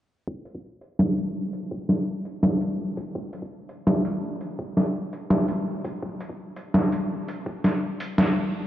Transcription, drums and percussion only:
0.28 kick loud
0.45 closed hi-hat medium
0.55 kick medium
0.81 closed hi-hat medium
0.99 snare loud
1.17 closed hi-hat medium
1.53 closed hi-hat medium
1.71 kick loud
1.89 snare medium
1.89 closed hi-hat medium
2.25 closed hi-hat medium
2.43 snare loud
2.61 closed hi-hat medium
2.97 kick loud
2.97 closed hi-hat medium
3.15 kick loud
3.33 closed hi-hat medium
3.42 kick medium
3.69 closed hi-hat medium
3.87 snare loud
4.05 closed hi-hat medium
4.41 closed hi-hat medium
4.59 kick loud
4.77 snare medium
4.77 closed hi-hat medium
5.13 closed hi-hat medium
5.30 snare loud
5.48 closed hi-hat medium
5.85 kick loud
5.85 closed hi-hat medium
6.03 kick loud
6.20 closed hi-hat medium
6.29 kick medium
6.56 closed hi-hat medium
6.74 snare loud
6.92 closed hi-hat medium
7.28 closed hi-hat medium
7.46 kick loud
7.64 snare medium
7.64 closed hi-hat medium
8.00 closed hi-hat medium
8.18 snare loud

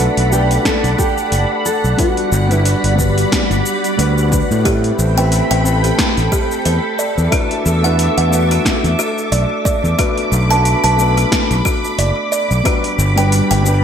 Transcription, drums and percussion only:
0.17 open hi-hat soft
0.32 shaker medium
0.51 open hi-hat soft
0.51 shaker soft
0.65 kick loud
0.65 snare medium
0.65 open hi-hat medium
0.65 shaker soft
0.84 open hi-hat soft
0.84 shaker soft
0.99 kick loud
0.99 shaker medium
1.18 shaker soft
1.32 open hi-hat medium
1.32 shaker soft
1.66 shaker medium
1.85 shaker soft
1.99 kick loud
1.99 open hi-hat medium
1.99 shaker soft
2.17 open hi-hat soft
2.32 shaker medium
2.51 open hi-hat soft
2.51 shaker soft
2.65 open hi-hat medium
2.65 shaker soft
2.84 open hi-hat soft
2.99 kick medium
2.99 shaker medium
3.18 open hi-hat soft
3.18 shaker soft
3.32 kick loud
3.32 snare medium
3.32 open hi-hat medium
3.32 shaker soft
3.51 open hi-hat soft
3.51 shaker soft
3.66 shaker medium
3.84 open hi-hat soft
3.84 shaker soft
3.99 open hi-hat medium
3.99 shaker soft
4.18 shaker soft
4.32 kick medium
4.32 shaker medium
4.51 shaker soft
4.65 kick loud
4.65 open hi-hat medium
4.65 shaker soft
4.84 open hi-hat soft
4.99 shaker medium
5.17 open hi-hat soft
5.17 shaker soft
5.32 open hi-hat medium
5.32 shaker soft
5.51 open hi-hat soft
5.66 shaker medium
5.84 open hi-hat soft
5.84 shaker soft
5.99 kick loud
5.99 snare medium
5.99 open hi-hat medium
5.99 shaker soft
6.17 open hi-hat soft
6.17 shaker soft
6.32 kick loud
6.32 shaker medium
6.51 shaker soft
6.65 open hi-hat medium
6.65 shaker soft
6.99 shaker medium
7.18 shaker soft
7.32 kick loud
7.32 open hi-hat medium
7.32 shaker soft
7.51 open hi-hat soft
7.66 shaker medium
7.84 open hi-hat soft
7.84 shaker soft
7.99 open hi-hat medium
7.99 shaker soft
8.18 open hi-hat soft
8.33 shaker medium
8.51 open hi-hat soft
8.51 shaker soft
8.65 kick loud
8.65 snare medium
8.65 open hi-hat medium
8.65 shaker soft
8.84 open hi-hat soft
8.84 shaker soft
8.99 shaker medium
9.18 shaker soft
9.32 open hi-hat medium
9.32 shaker soft
9.65 kick medium
9.65 shaker medium
9.85 shaker soft
9.99 kick loud
9.99 open hi-hat medium
9.99 shaker soft
10.18 open hi-hat soft
10.33 shaker medium
10.51 open hi-hat soft
10.51 shaker soft
10.65 open hi-hat medium
10.65 shaker soft
10.84 open hi-hat soft
10.99 shaker medium
11.18 open hi-hat soft
11.18 shaker soft
11.32 kick loud
11.32 snare medium
11.32 open hi-hat medium
11.32 shaker soft
11.51 open hi-hat soft
11.51 shaker soft
11.65 kick loud
11.65 shaker medium
11.85 shaker soft
11.99 open hi-hat medium
11.99 shaker soft
12.33 shaker medium
12.51 shaker soft
12.65 kick loud
12.65 open hi-hat medium
12.65 shaker soft
12.84 open hi-hat soft
12.99 shaker medium
13.17 open hi-hat soft
13.17 shaker soft
13.32 open hi-hat medium
13.32 shaker soft
13.51 open hi-hat soft
13.51 shaker soft
13.66 shaker medium

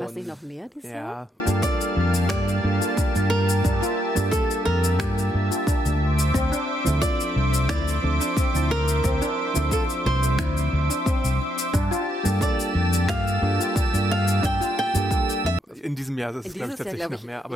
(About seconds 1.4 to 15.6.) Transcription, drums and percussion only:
1.47 cabasa medium
1.62 kick loud
1.62 cabasa medium
1.81 cabasa soft
2.15 cabasa medium
2.30 finger snap medium
2.30 kick loud
2.30 cabasa medium
2.48 cabasa soft
2.82 cabasa medium
2.97 kick loud
2.97 cabasa medium
3.16 cabasa soft
3.50 cabasa medium
3.65 kick loud
3.65 cabasa medium
3.83 cabasa soft
4.17 cabasa medium
4.32 kick loud
4.32 cabasa medium
4.51 cabasa soft
4.84 cabasa medium
5.00 finger snap medium
5.00 kick loud
5.00 cabasa medium
5.18 cabasa soft
5.52 cabasa medium
5.67 kick loud
5.67 cabasa medium
5.86 cabasa soft
6.19 cabasa medium
6.34 kick loud
6.34 cabasa medium
6.53 cabasa soft
6.87 cabasa medium
7.02 kick loud
7.02 cabasa medium
7.21 cabasa soft
7.54 cabasa medium
7.69 finger snap medium
7.69 kick loud
7.69 cabasa medium
7.88 cabasa soft
8.21 cabasa medium
8.37 kick loud
8.37 cabasa medium
8.55 cabasa soft
8.89 cabasa medium
9.04 kick loud
9.04 cabasa medium
9.22 cabasa soft
9.56 cabasa medium
9.71 kick loud
9.71 cabasa medium
9.90 cabasa soft
10.23 cabasa medium
10.39 finger snap medium
10.39 kick medium
10.39 cabasa medium
10.57 cabasa soft
10.91 cabasa medium
11.06 kick loud
11.06 cabasa medium
11.25 cabasa soft
11.59 cabasa medium
11.74 kick loud
11.74 cabasa medium
11.93 cabasa soft
12.26 cabasa medium
12.41 kick medium
12.41 cabasa medium
12.60 cabasa soft
12.93 cabasa medium
13.08 finger snap medium
13.08 kick loud
13.08 cabasa medium
13.27 cabasa soft
13.61 cabasa medium
13.76 kick loud
13.76 cabasa medium
13.94 cabasa soft
14.28 cabasa medium
14.43 kick loud
14.43 cabasa medium
14.62 cabasa soft
14.95 cabasa medium
15.11 kick loud
15.11 cabasa medium
15.30 cabasa soft

